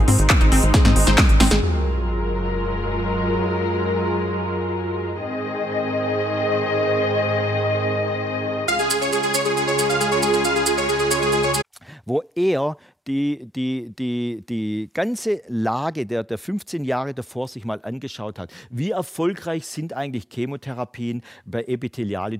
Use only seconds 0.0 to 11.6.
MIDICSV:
0, 0, Header, 1, 7, 480
1, 0, Start_track
1, 0, Tempo, 441176
1, 1765, Time_signature, 4, 2, 24, 8
1, 12650, End_track
2, 0, Start_track
2, 0, Title_t, "Supersaw synth"
2, 0, Program_c, 0, 81
2, 9445, Note_on_c, 0, 77, 96
2, 9524, Note_off_c, 0, 77, 0
2, 9565, Note_on_c, 0, 68, 60
2, 9644, Note_off_c, 0, 68, 0
2, 9684, Note_on_c, 0, 68, 58
2, 9764, Note_off_c, 0, 68, 0
2, 9805, Note_on_c, 0, 73, 87
2, 9884, Note_off_c, 0, 73, 0
2, 9926, Note_on_c, 0, 68, 60
2, 10004, Note_off_c, 0, 68, 0
2, 10045, Note_on_c, 0, 68, 61
2, 10124, Note_off_c, 0, 68, 0
2, 10165, Note_on_c, 0, 73, 93
2, 10244, Note_off_c, 0, 73, 0
2, 10284, Note_on_c, 0, 68, 65
2, 10363, Note_off_c, 0, 68, 0
2, 10405, Note_on_c, 0, 68, 60
2, 10484, Note_off_c, 0, 68, 0
2, 10524, Note_on_c, 0, 73, 87
2, 10603, Note_off_c, 0, 73, 0
2, 10644, Note_on_c, 0, 68, 62
2, 10723, Note_off_c, 0, 68, 0
2, 10763, Note_on_c, 0, 77, 86
2, 10843, Note_off_c, 0, 77, 0
2, 10883, Note_on_c, 0, 68, 66
2, 10963, Note_off_c, 0, 68, 0
2, 11004, Note_on_c, 0, 73, 86
2, 11083, Note_off_c, 0, 73, 0
2, 11123, Note_on_c, 0, 68, 63
2, 11203, Note_off_c, 0, 68, 0
2, 11244, Note_on_c, 0, 68, 61
2, 11323, Note_off_c, 0, 68, 0
2, 11364, Note_on_c, 0, 77, 93
2, 11443, Note_off_c, 0, 77, 0
2, 11484, Note_on_c, 0, 68, 61
2, 11563, Note_off_c, 0, 68, 0
2, 11603, Note_on_c, 0, 68, 60
2, 11683, Note_off_c, 0, 68, 0
2, 11724, Note_on_c, 0, 73, 87
2, 11804, Note_off_c, 0, 73, 0
2, 11845, Note_on_c, 0, 68, 62
2, 11924, Note_off_c, 0, 68, 0
2, 11964, Note_on_c, 0, 68, 60
2, 12044, Note_off_c, 0, 68, 0
2, 12084, Note_on_c, 0, 73, 91
2, 12163, Note_off_c, 0, 73, 0
2, 12203, Note_on_c, 0, 68, 64
2, 12283, Note_off_c, 0, 68, 0
2, 12325, Note_on_c, 0, 68, 63
2, 12404, Note_off_c, 0, 68, 0
2, 12445, Note_on_c, 0, 73, 88
2, 12524, Note_off_c, 0, 73, 0
2, 12565, Note_on_c, 0, 68, 63
2, 12644, Note_off_c, 0, 68, 0
2, 12650, End_track
3, 0, Start_track
3, 0, Title_t, "Synth pluck"
3, 0, Program_c, 1, 84
3, 84, Note_on_c, 1, 60, 78
3, 112, Note_off_c, 1, 60, 0
3, 444, Note_on_c, 1, 63, 103
3, 491, Note_off_c, 1, 63, 0
3, 564, Note_on_c, 1, 60, 101
3, 610, Note_off_c, 1, 60, 0
3, 804, Note_on_c, 1, 68, 103
3, 850, Note_off_c, 1, 68, 0
3, 924, Note_on_c, 1, 60, 79
3, 970, Note_off_c, 1, 60, 0
3, 1164, Note_on_c, 1, 72, 103
3, 1211, Note_off_c, 1, 72, 0
3, 1524, Note_on_c, 1, 60, 98
3, 1571, Note_off_c, 1, 60, 0
3, 1644, Note_on_c, 1, 68, 74
3, 1691, Note_off_c, 1, 68, 0
3, 12650, End_track
4, 0, Start_track
4, 0, Title_t, "String section"
4, 0, Program_c, 2, 48
4, 0, Note_on_c, 2, 56, 80
4, 0, Note_on_c, 2, 60, 76
4, 0, Note_on_c, 2, 63, 88
4, 1745, Note_off_c, 2, 56, 0
4, 1745, Note_off_c, 2, 60, 0
4, 1745, Note_off_c, 2, 63, 0
4, 1764, Note_on_c, 2, 42, 74
4, 1764, Note_on_c, 2, 54, 65
4, 1764, Note_on_c, 2, 56, 67
4, 1764, Note_on_c, 2, 65, 67
4, 1764, Note_on_c, 2, 70, 79
4, 5566, Note_off_c, 2, 42, 0
4, 5566, Note_off_c, 2, 54, 0
4, 5566, Note_off_c, 2, 56, 0
4, 5566, Note_off_c, 2, 65, 0
4, 5566, Note_off_c, 2, 70, 0
4, 5604, Note_on_c, 2, 44, 73
4, 5604, Note_on_c, 2, 51, 68
4, 5604, Note_on_c, 2, 60, 69
4, 5604, Note_on_c, 2, 68, 70
4, 5604, Note_on_c, 2, 75, 80
4, 9406, Note_off_c, 2, 44, 0
4, 9406, Note_off_c, 2, 51, 0
4, 9406, Note_off_c, 2, 60, 0
4, 9406, Note_off_c, 2, 68, 0
4, 9406, Note_off_c, 2, 75, 0
4, 9443, Note_on_c, 2, 37, 74
4, 9443, Note_on_c, 2, 49, 68
4, 9443, Note_on_c, 2, 56, 67
4, 9443, Note_on_c, 2, 65, 70
4, 9443, Note_on_c, 2, 68, 78
4, 12650, Note_off_c, 2, 37, 0
4, 12650, Note_off_c, 2, 49, 0
4, 12650, Note_off_c, 2, 56, 0
4, 12650, Note_off_c, 2, 65, 0
4, 12650, Note_off_c, 2, 68, 0
4, 12650, End_track
5, 0, Start_track
5, 0, Title_t, "Analog synth bass"
5, 0, Program_c, 3, 38
5, 84, Note_on_c, 3, 44, 99
5, 186, Note_off_c, 3, 44, 0
5, 204, Note_on_c, 3, 32, 93
5, 306, Note_off_c, 3, 32, 0
5, 444, Note_on_c, 3, 32, 88
5, 546, Note_off_c, 3, 32, 0
5, 565, Note_on_c, 3, 32, 96
5, 667, Note_off_c, 3, 32, 0
5, 684, Note_on_c, 3, 32, 96
5, 786, Note_off_c, 3, 32, 0
5, 925, Note_on_c, 3, 44, 89
5, 1027, Note_off_c, 3, 44, 0
5, 1044, Note_on_c, 3, 32, 98
5, 1146, Note_off_c, 3, 32, 0
5, 1165, Note_on_c, 3, 32, 88
5, 1267, Note_off_c, 3, 32, 0
5, 1404, Note_on_c, 3, 32, 88
5, 1506, Note_off_c, 3, 32, 0
5, 1525, Note_on_c, 3, 32, 99
5, 1626, Note_off_c, 3, 32, 0
5, 1644, Note_on_c, 3, 32, 92
5, 1746, Note_off_c, 3, 32, 0
5, 12650, End_track
6, 0, Start_track
6, 0, Title_t, "Sub drop"
6, 0, Program_c, 4, 103
6, 1764, Note_on_c, 4, 60, 67
6, 3684, Note_off_c, 4, 60, 0
6, 12650, End_track
7, 0, Start_track
7, 0, Title_t, "Drums"
7, 85, Note_on_c, 9, 46, 98
7, 193, Note_off_c, 9, 46, 0
7, 205, Note_on_c, 9, 42, 56
7, 313, Note_off_c, 9, 42, 0
7, 324, Note_on_c, 9, 36, 111
7, 324, Note_on_c, 9, 39, 113
7, 324, Note_on_c, 9, 42, 82
7, 433, Note_off_c, 9, 36, 0
7, 433, Note_off_c, 9, 39, 0
7, 433, Note_off_c, 9, 42, 0
7, 444, Note_on_c, 9, 42, 40
7, 553, Note_off_c, 9, 42, 0
7, 564, Note_on_c, 9, 46, 101
7, 673, Note_off_c, 9, 46, 0
7, 684, Note_on_c, 9, 42, 54
7, 793, Note_off_c, 9, 42, 0
7, 804, Note_on_c, 9, 36, 111
7, 804, Note_on_c, 9, 38, 61
7, 804, Note_on_c, 9, 42, 83
7, 913, Note_off_c, 9, 36, 0
7, 913, Note_off_c, 9, 38, 0
7, 913, Note_off_c, 9, 42, 0
7, 924, Note_on_c, 9, 38, 56
7, 924, Note_on_c, 9, 42, 37
7, 1033, Note_off_c, 9, 38, 0
7, 1033, Note_off_c, 9, 42, 0
7, 1044, Note_on_c, 9, 46, 101
7, 1153, Note_off_c, 9, 46, 0
7, 1164, Note_on_c, 9, 38, 68
7, 1164, Note_on_c, 9, 42, 56
7, 1273, Note_off_c, 9, 38, 0
7, 1273, Note_off_c, 9, 42, 0
7, 1284, Note_on_c, 9, 36, 116
7, 1284, Note_on_c, 9, 38, 85
7, 1284, Note_on_c, 9, 39, 122
7, 1284, Note_on_c, 9, 42, 79
7, 1393, Note_off_c, 9, 36, 0
7, 1393, Note_off_c, 9, 38, 0
7, 1393, Note_off_c, 9, 39, 0
7, 1393, Note_off_c, 9, 42, 0
7, 1405, Note_on_c, 9, 42, 39
7, 1514, Note_off_c, 9, 42, 0
7, 1524, Note_on_c, 9, 38, 98
7, 1524, Note_on_c, 9, 46, 101
7, 1633, Note_off_c, 9, 38, 0
7, 1633, Note_off_c, 9, 46, 0
7, 1645, Note_on_c, 9, 38, 91
7, 1645, Note_on_c, 9, 42, 56
7, 1753, Note_off_c, 9, 38, 0
7, 1753, Note_off_c, 9, 42, 0
7, 9448, Note_on_c, 9, 70, 47
7, 9557, Note_off_c, 9, 70, 0
7, 9564, Note_on_c, 9, 70, 23
7, 9673, Note_off_c, 9, 70, 0
7, 9687, Note_on_c, 9, 70, 84
7, 9795, Note_off_c, 9, 70, 0
7, 9814, Note_on_c, 9, 70, 34
7, 9923, Note_off_c, 9, 70, 0
7, 9930, Note_on_c, 9, 70, 51
7, 10038, Note_off_c, 9, 70, 0
7, 10044, Note_on_c, 9, 70, 25
7, 10152, Note_off_c, 9, 70, 0
7, 10163, Note_on_c, 9, 70, 80
7, 10272, Note_off_c, 9, 70, 0
7, 10282, Note_on_c, 9, 70, 37
7, 10391, Note_off_c, 9, 70, 0
7, 10413, Note_on_c, 9, 70, 47
7, 10522, Note_off_c, 9, 70, 0
7, 10535, Note_on_c, 9, 70, 24
7, 10644, Note_off_c, 9, 70, 0
7, 10648, Note_on_c, 9, 70, 91
7, 10757, Note_off_c, 9, 70, 0
7, 10772, Note_on_c, 9, 70, 35
7, 10881, Note_off_c, 9, 70, 0
7, 10890, Note_on_c, 9, 70, 50
7, 10999, Note_off_c, 9, 70, 0
7, 11009, Note_on_c, 9, 70, 23
7, 11117, Note_off_c, 9, 70, 0
7, 11125, Note_on_c, 9, 70, 80
7, 11234, Note_off_c, 9, 70, 0
7, 11244, Note_on_c, 9, 70, 33
7, 11353, Note_off_c, 9, 70, 0
7, 11364, Note_on_c, 9, 70, 48
7, 11473, Note_off_c, 9, 70, 0
7, 11490, Note_on_c, 9, 70, 24
7, 11599, Note_off_c, 9, 70, 0
7, 11600, Note_on_c, 9, 70, 83
7, 11708, Note_off_c, 9, 70, 0
7, 11727, Note_on_c, 9, 70, 35
7, 11836, Note_off_c, 9, 70, 0
7, 11848, Note_on_c, 9, 70, 48
7, 11956, Note_off_c, 9, 70, 0
7, 11961, Note_on_c, 9, 70, 25
7, 12070, Note_off_c, 9, 70, 0
7, 12089, Note_on_c, 9, 70, 86
7, 12198, Note_off_c, 9, 70, 0
7, 12213, Note_on_c, 9, 70, 33
7, 12317, Note_off_c, 9, 70, 0
7, 12317, Note_on_c, 9, 70, 46
7, 12426, Note_off_c, 9, 70, 0
7, 12437, Note_on_c, 9, 70, 24
7, 12546, Note_off_c, 9, 70, 0
7, 12557, Note_on_c, 9, 70, 86
7, 12650, Note_off_c, 9, 70, 0
7, 12650, End_track
0, 0, End_of_file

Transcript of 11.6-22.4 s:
wo er die, die, die, die ganze Lage der, der 15 Jahre davor sich mal angeschaut hat. Wie erfolgreich sind eigentlich Chemotherapien bei epitheliale